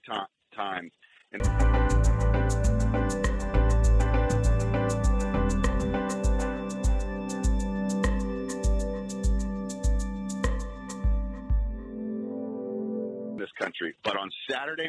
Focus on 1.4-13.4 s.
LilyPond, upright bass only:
\new Staff \with { instrumentName = "Upright bass" } { \clef bass \time 4/4 \key a \minor \tempo 4 = 100 a,,8. a,,4~ a,,16 a,,8. e,,8. a,,8~ | a,,8. a,,4~ a,,16 r8 e,,8. e,,16 r8 | r1 | r1 |
r1 | }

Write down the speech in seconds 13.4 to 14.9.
this country, but on Saturday,